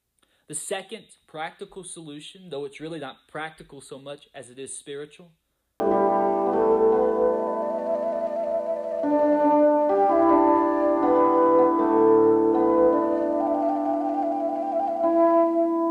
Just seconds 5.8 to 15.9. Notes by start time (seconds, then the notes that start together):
Already playing: G3 A3 B3 D4 E4
5.87 E4
5.91 G3 G4
6.46 B3
6.53 A3 A4
6.90 B3 B4
7.31 D5
7.40 E5
7.47 D5
7.54 E5
7.62 D5
7.71 E5
7.79 D5
7.87 E5
7.95 D5
8.03 E5
8.13 D5
8.21 E5
8.27 D5
8.36 E5
8.44 D5
8.51 E5
8.60 D5
8.67 E5
8.76 D5
8.84 E5
8.92 D5
8.99 D4 E5
9.04 D5
9.10 D4
9.19 D4
9.26 D4
9.32 D4
9.40 D4
9.45 D4
9.51 D4
9.89 G4 G5
10.09 E4 E5
10.22 E4
10.29 D4 D5
10.97 D4
11.02 B3 B4
11.58 B3
11.78 A3 A4
12.53 B3 B4
12.90 D4 D5
13.32 E5
13.41 G5
13.47 E5
13.55 G5
13.62 E5
13.69 G5
13.77 E5
13.86 G5
13.94 E5
14.01 G5
14.09 E5
14.14 G5
14.23 E5
14.32 G5
14.40 E5
14.49 G5
14.56 E5
14.62 G5
14.72 E5
14.80 G5
14.88 E5
14.97 E5 G5
15.03 E4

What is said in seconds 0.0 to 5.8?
The second practical solution, though it's really not practical so much as it is spiritual,